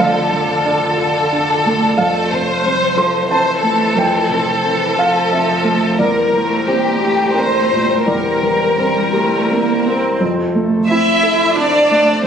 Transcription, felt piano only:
Already playing: A3
0.00 F2 F5
0.33 F3
0.66 D4 D5
0.98 A4
1.32 D4
1.66 A3
1.97 F2 F5
2.32 C3
2.64 C4
2.97 A4 C6
3.29 C4 A5
3.63 A3
3.95 F2 G5
4.29 C3
4.64 C4
4.97 A4 F5
5.31 C4 E5
5.64 A3
5.99 E2 D5
6.33 E3
6.67 C4 C5
7.01 G4
7.34 C4 A#4
7.71 A#2
8.06 E2 D5
8.43 E3
8.78 C4 C5
9.12 G4
9.49 C4
9.86 A#3
10.20 F2
10.55 A3
10.89 C4
11.23 A4
11.56 C4
11.91 A3
12.23 F2

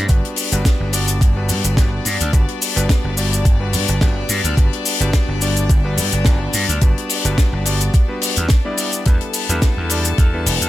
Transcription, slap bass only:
0.09 G1
0.52 G1
0.80 G1
1.21 G1
1.49 G2
1.64 G1
1.77 G1
2.05 G2
2.21 D2
2.33 G1
2.76 G1
3.04 G1
3.45 G1
3.73 G2
3.88 G1
4.01 G1
4.29 G2
4.44 D2
4.57 G1
5.00 G1
5.28 G1
5.70 G1
5.97 G2
6.12 G1
6.26 G1
6.54 G2
6.69 D2
6.82 G1
7.25 G1
7.53 G1
8.37 E2
9.06 E2
9.49 E2
9.77 E2
10.18 E2
10.46 E1
10.61 E2

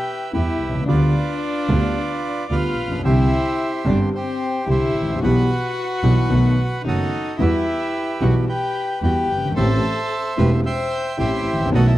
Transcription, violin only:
Already playing: G4
0.34 E4
0.88 D4
2.50 F4
3.06 E4
3.86 D4
4.15 C4
4.67 E4
5.23 F#4
6.85 D#4
7.40 E4
8.21 F#4
8.48 G4
9.02 G4
9.58 A4
10.39 B4
10.67 C5
11.21 E4
11.75 F#4
11.87 E4

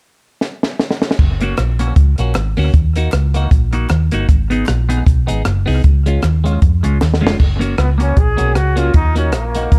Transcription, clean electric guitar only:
1.42 A#3 C#4 F#4
1.79 A#3 C#4 F#4
1.95 muted clean electric guitar stroke
2.19 A#3 C#4 F#4
2.57 A#3 C#4 F#4
2.96 A#3 D#4 F#4
3.34 A#3 D#4 F#4
3.73 A#3 D#4 F#4
4.12 A#3 D#4 F#4
4.50 B3 D#4 G#4
4.89 B3 D#4 G#4
5.05 muted clean electric guitar stroke
5.27 B3 D#4 G#4
5.66 B3 D#4 G#4
6.06 G#3 C#4 F4
6.44 G#3 C#4 F4
6.63 muted clean electric guitar stroke
6.83 G#3 C#4 F4
7.21 G#3 C#4 F4
7.59 A#3 C#4 F#4
7.98 A#3 C#4 F#4
8.37 A#3 C#4 F#4
8.76 A#3 C#4 F#4
9.15 A#3 D#4 F#4
9.55 A#3 D#4 F#4
9.71 muted clean electric guitar stroke

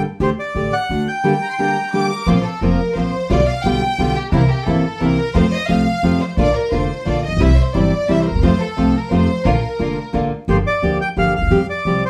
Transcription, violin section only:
1.41 A#5
1.49 C6
1.58 A#5
1.92 D6
2.09 A#4
2.27 C5
2.44 A4
2.61 A#4
2.95 C5
3.29 D5
3.46 F5
3.63 G5
4.15 G4
4.32 A#4
4.49 G4
4.66 A4
5.01 A#4
5.35 C5
5.52 D#5
5.69 F5
6.20 C5
6.38 D5
6.55 A#4
6.73 C5
7.07 D5
7.24 D#5
7.40 E5
7.58 C5
7.75 D5
8.09 E5
8.21 C5
8.26 A#4
8.43 C5
8.61 A4
8.95 A#4
9.11 C5
9.45 A#4

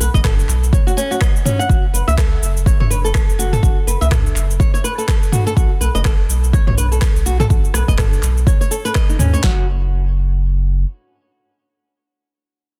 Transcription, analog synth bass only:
0.00 B1
0.14 F#1
0.49 B1
1.69 F#1
1.94 F#1
2.08 C#2
2.42 F#1
2.80 F#1
3.29 F#1
3.63 F#1
3.87 F#1
4.01 C#2
4.36 F#1
5.57 B1
5.81 B1
5.95 F#1
6.29 B1
6.67 B1
7.16 B1
7.50 B1
7.74 B1
7.88 F#1
8.23 B1
9.19 D#2
9.44 F#1

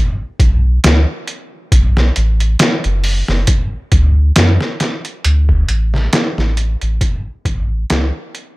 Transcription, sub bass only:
0.40 B1
0.84 D2
1.72 B1
2.17 A1
2.85 F#1
3.29 F#1
3.92 D2
4.37 F#2
5.25 D2
5.69 A1
6.38 A1
6.82 A1
7.46 A1
7.91 C#2

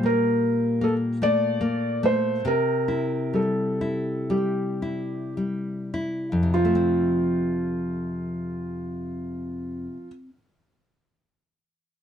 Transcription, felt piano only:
0.06 A#4
0.84 A4
1.23 D5
2.06 C5
2.47 A#4
3.35 A4
4.31 G4
6.54 F4

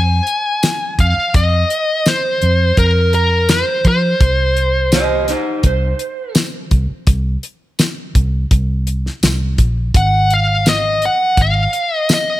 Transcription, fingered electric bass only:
Already playing: F2
0.99 F2
1.17 muted fingered electric bass stroke
1.35 F2
2.43 F2
2.77 F2
3.85 F3
4.21 C2
5.64 C2
6.72 C2
6.91 muted fingered electric bass stroke
7.07 C2
8.15 C2
8.51 C2
9.23 C2
9.59 A#1
9.95 G#1
11.38 G#1

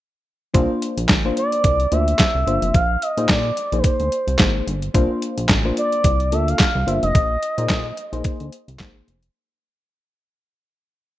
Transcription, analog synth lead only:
1.38 D5
1.93 E5
2.75 F5
3.03 D#5
3.30 D5
3.78 B4
3.85 C5
5.78 D5
6.34 E5
6.49 F5
6.88 E5
7.03 D#5

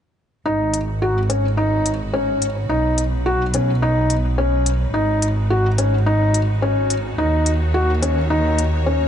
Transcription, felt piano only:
0.46 D#4
1.02 F#4
1.30 C#4
1.57 D#4
2.14 C#4
2.69 D#4
3.26 F#4
3.54 C#4
3.82 D#4
4.38 C#4
4.94 D#4
5.50 F#4
5.78 C#4
6.06 D#4
6.62 C#4
7.18 D#4
7.74 F#4
8.02 C#4
8.30 D#4
8.86 C#4

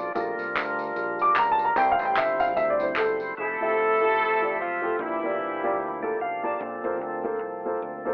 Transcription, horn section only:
3.39 A3 C4 E4 A4
4.59 F3 A3 C4 F4
5.00 E3 G3 E4

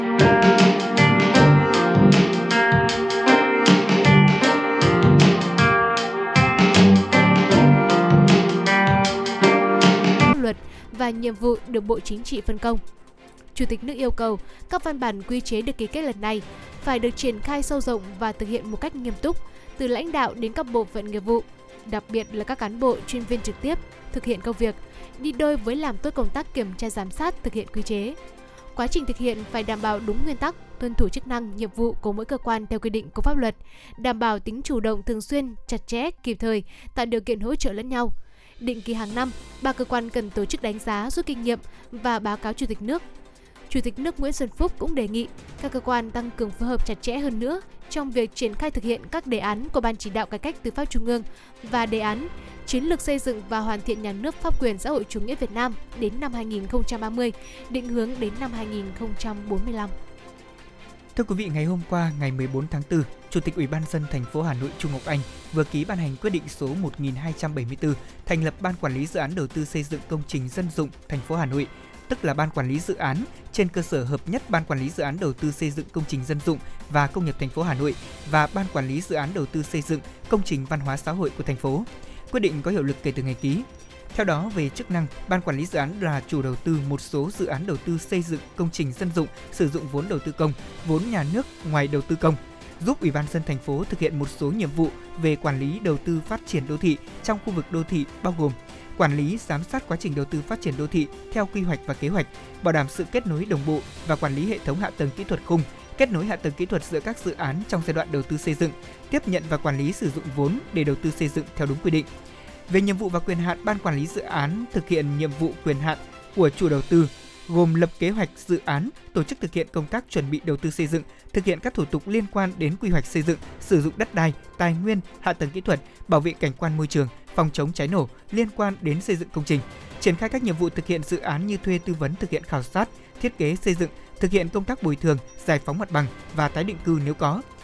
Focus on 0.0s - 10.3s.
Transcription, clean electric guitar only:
0.21 A#3
0.98 D4
1.75 F3
2.51 A#3
3.29 C4
4.05 D4
4.82 F3
5.59 A#3
6.36 C4
7.13 D4
7.90 F3
8.67 G3
9.43 A#3
10.21 D4

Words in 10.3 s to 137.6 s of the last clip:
luật và nhiệm vụ được Bộ Chính trị phân công. Chủ tịch nước yêu cầu các văn bản quy chế được ký kết lần này phải được triển khai sâu rộng và thực hiện một cách nghiêm túc, từ lãnh đạo đến các bộ phận nghiệp vụ, đặc biệt là các cán bộ chuyên viên trực tiếp thực hiện công việc, đi đôi với làm tốt công tác kiểm tra giám sát thực hiện quy chế. Quá trình thực hiện phải đảm bảo đúng nguyên tắc, tuân thủ chức năng, nhiệm vụ của mỗi cơ quan theo quy định của pháp luật, đảm bảo tính chủ động thường xuyên, chặt chẽ, kịp thời, tạo điều kiện hỗ trợ lẫn nhau. Định kỳ hàng năm, ba cơ quan cần tổ chức đánh giá rút kinh nghiệm và báo cáo Chủ tịch nước Chủ tịch nước Nguyễn Xuân Phúc cũng đề nghị các cơ quan tăng cường phối hợp chặt chẽ hơn nữa trong việc triển khai thực hiện các đề án của Ban chỉ đạo cải cách tư pháp Trung ương và đề án chiến lược xây dựng và hoàn thiện nhà nước pháp quyền xã hội chủ nghĩa Việt Nam đến năm 2030, định hướng đến năm 2045. Thưa quý vị, ngày hôm qua, ngày 14 tháng 4, Chủ tịch Ủy ban dân thành phố Hà Nội Trung Ngọc Anh vừa ký ban hành quyết định số 1274 thành lập Ban quản lý dự án đầu tư xây dựng công trình dân dụng thành phố Hà Nội tức là ban quản lý dự án trên cơ sở hợp nhất ban quản lý dự án đầu tư xây dựng công trình dân dụng và công nghiệp thành phố Hà Nội và ban quản lý dự án đầu tư xây dựng công trình văn hóa xã hội của thành phố. Quyết định có hiệu lực kể từ ngày ký. Theo đó, về chức năng, ban quản lý dự án là chủ đầu tư một số dự án đầu tư xây dựng công trình dân dụng sử dụng vốn đầu tư công, vốn nhà nước ngoài đầu tư công, giúp Ủy ban dân thành phố thực hiện một số nhiệm vụ về quản lý đầu tư phát triển đô thị trong khu vực đô thị bao gồm quản lý giám sát quá trình đầu tư phát triển đô thị theo quy hoạch và kế hoạch, bảo đảm sự kết nối đồng bộ và quản lý hệ thống hạ tầng kỹ thuật khung, kết nối hạ tầng kỹ thuật giữa các dự án trong giai đoạn đầu tư xây dựng, tiếp nhận và quản lý sử dụng vốn để đầu tư xây dựng theo đúng quy định. Về nhiệm vụ và quyền hạn ban quản lý dự án thực hiện nhiệm vụ quyền hạn của chủ đầu tư gồm lập kế hoạch dự án, tổ chức thực hiện công tác chuẩn bị đầu tư xây dựng, thực hiện các thủ tục liên quan đến quy hoạch xây dựng, sử dụng đất đai, tài nguyên, hạ tầng kỹ thuật, bảo vệ cảnh quan môi trường, phòng chống cháy nổ liên quan đến xây dựng công trình, triển khai các nhiệm vụ thực hiện dự án như thuê tư vấn thực hiện khảo sát, thiết kế xây dựng, thực hiện công tác bồi thường, giải phóng mặt bằng và tái định cư nếu có,